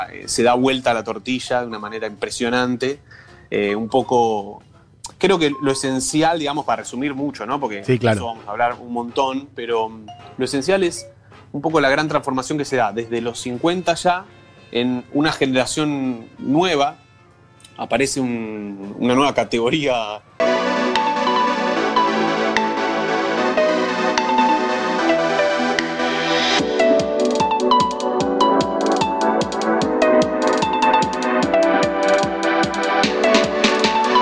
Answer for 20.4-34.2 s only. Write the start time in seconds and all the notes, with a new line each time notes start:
Already playing: B1 E5
20.46 B3 F#4 B4 C#5 D5 B5
20.55 A4
20.66 B3 D4 B4 C#5 D5 A5
20.75 A3 B3 B4 C#5 D5 A5
20.86 F#4
20.96 A3 B3 B4 C#5 D5 A5 C#6, finger snap
21.06 D4 A5
21.16 A3 B3 B4 C#5 D5 A5
21.27 B3 F#4 B4 C#5 D5 A5 B5
21.36 A3 B5
21.47 B3 D4 B4 C#5 D5 A5
21.56 A3 B3 B4 C#5 D5 A5
21.67 F#4
21.76 A1 A3 E4 G4 B4 C#5 F#5
21.87 C#4
21.96 A3 E4 G4 B4 C#5 A5 B5
22.07 A3 E4 G4 B4 C#5 G5
22.16 F#4
22.27 A3 C#4 E4 G4 B4 C#5 F#5
22.37 A3 E4 G4 B4 C#5 F#5
22.48 E4
22.57 A3 E4 G4 B4 C#5 A5, finger snap
22.68 C#4
22.77 A3 E4 G4 B4 C#5 F#5
22.88 A3 E4 G4 B4 C#5 F#5
22.97 A3
23.08 A3 C#4 E4 G4 B4 C#5 F#5
23.17 A3 E4 G4 B4 C#5 F#5
23.28 E4
23.37 B1 A3 B3 F#4 C5 D#5 A5
23.48 C4
23.57 B3 F#4 A4 C5 D#5 C6
23.68 B3 D#4 F#4 C5 D#5 B5
23.78 F#4
23.88 B3 C4 F#4 C5 D#5 A5
23.98 A3 B3 F#4 C5 D#5 A5
24.09 D#4
24.18 A3 B3 F#4 C5 D#5 A5 C6, finger snap
24.29 C4 A5
24.38 A3 B3 F#4 C5 D#5 A5
24.49 B3 D#4 F#4 C5 D#5 A5
24.58 A3
24.69 B3 C4 F#4 C5 D#5 A5
24.78 A3 B3 F#4 C5 D#5 A5
24.89 D#4
24.98 E2 B3 E4 B4 D5 F#5 G5
25.09 E4 E5
25.18 E4 B4 D5 F#5 G5
25.29 E4 G4 B4 D5 F#5 G5
25.39 B4 D5
25.49 E4 B4 D5 F#5 G5
25.59 B3 E4 B4 D5 F#5 G5
25.70 G4
25.79 B3 E4 B4 D5 F#5 G5, finger snap, reverse cymbal
25.90 E4
25.99 B3 E4 B4 D5 F#5 G5
26.10 E4 G4 B4 D5 F#5 G5
26.19 B3
26.30 E4 B4 D5 F#5 G5
26.39 B3 E4 B4 D5 F#5 G5
26.50 G4
26.58 A3 B3 D4 F#4 B4 C#5 D5 A5, kick, closed hi-hat, riser
26.79 B3 F#4 C#5 D5 E5 C#6, closed hi-hat
26.88 A3 B3 D4 F#4 C#5 D5 B5
26.92 D5
26.99 kick, closed hi-hat
27.11 B3 F#4 C#5 D5 A5
27.20 B3 F#4 C#5 D5 A5, closed hi-hat
27.25 closed hi-hat
27.31 closed hi-hat
27.35 closed hi-hat
27.40 B3 F#4 C#5 D5 A5 C#6, kick, closed hi-hat
27.51 A5
27.60 B3 F#4 C#5 D5 A5, closed hi-hat
27.71 B3 F#4 C#5 D5 A5 B5
27.80 B5, kick, closed hi-hat
27.91 B3 F#4 C#5 D5 A5, closed hi-hat
28.00 B3 F#4 C#5 D5 A5, closed hi-hat
28.19 G3 A3 C#4 E4 F#4 G4 B4 C#5 F#5, kick, closed hi-hat
28.41 A3 E4 G4 B4 C#5 A5 B5, closed hi-hat
28.49 G3 A3 C#4 E4 F#4 G4 B4 C#5 G5
28.53 E5
28.61 kick, closed hi-hat
28.72 A3 E4 G4 B4 C#5 F#5
28.81 A3 E4 G4 B4 C#5 F#5, closed hi-hat
28.86 closed hi-hat
28.92 closed hi-hat
28.96 closed hi-hat
29.01 A3 E4 G4 B4 C#5 A5, kick, closed hi-hat
29.21 A3 E4 G4 B4 C#5 F#5, closed hi-hat
29.32 A3 E4 G4 B4 C#5 F#5
29.41 kick, closed hi-hat
29.52 A3 E4 G4 B4 C#5 F#5, closed hi-hat
29.61 A3 E4 G4 B4 C#5 F#5, closed hi-hat
29.80 A3 B3 C4 D#4 F#4 B4 C5 D#5 A5, kick, closed hi-hat
30.02 B3 F#4 C5 D#5 C6, closed hi-hat
30.11 A3 B3 C4 D#4 F#4 C5 D#5 B5
30.15 D#5
30.22 kick, closed hi-hat
30.33 B3 F#4 C5 D#5 A5
30.42 B3 F#4 C5 D#5 A5, closed hi-hat
30.47 closed hi-hat
30.53 closed hi-hat
30.58 closed hi-hat
30.62 B3 F#4 C5 D#5 A5 C6, kick, closed hi-hat
30.73 A5
30.82 B3 F#4 C5 D#5 A5, closed hi-hat
30.93 B3 F#4 C5 D#5 A5
31.02 kick, closed hi-hat
31.13 B3 F#4 C5 D#5 A5, closed hi-hat
31.22 B3 F#4 C5 D#5 A5, closed hi-hat
31.42 G3 D4 E4 B4 D5 F#5 G5, kick, closed hi-hat
31.54 E5
31.63 E4 B4 D5 F#5 G5, closed hi-hat
31.72 G3 D4 E4 B4 D5 F#5 G5
31.76 D5
31.83 D5, kick, closed hi-hat
31.94 E4 B4 D5 F#5 G5
32.03 E4 B4 D5 F#5 G5, closed hi-hat
32.08 closed hi-hat
32.14 closed hi-hat
32.18 closed hi-hat
32.23 E4 B4 D5 F#5 G5, kick, closed hi-hat
32.43 E4 B4 D5 F#5 G5, closed hi-hat
32.54 E4 B4 D5 F#5 G5
32.63 kick, closed hi-hat
32.74 E4 B4 D5 F#5 G5, closed hi-hat
32.83 E4 B4 D5 F#5 G5, closed hi-hat
33.03 A3 B3 D4 F#4 B4 C#5 D5 A5, kick, snare, closed hi-hat
33.24 B3 F#4 C#5 D5 E5 C#6, closed hi-hat
33.33 A3 B3 D4 F#4 C#5 D5 B5, snare
33.37 D5
33.44 kick, closed hi-hat
33.55 B3 F#4 C#5 D5 A5
33.64 B3 F#4 C#5 D5 A5, snare, closed hi-hat
33.69 closed hi-hat
33.75 closed hi-hat
33.79 closed hi-hat
33.84 B3 F#4 C#5 D5 A5 C#6, kick, snare, closed hi-hat
33.95 A5
34.04 B3 F#4 C#5 D5 A5, closed hi-hat
34.15 B3 F#4 C#5 D5 A5 B5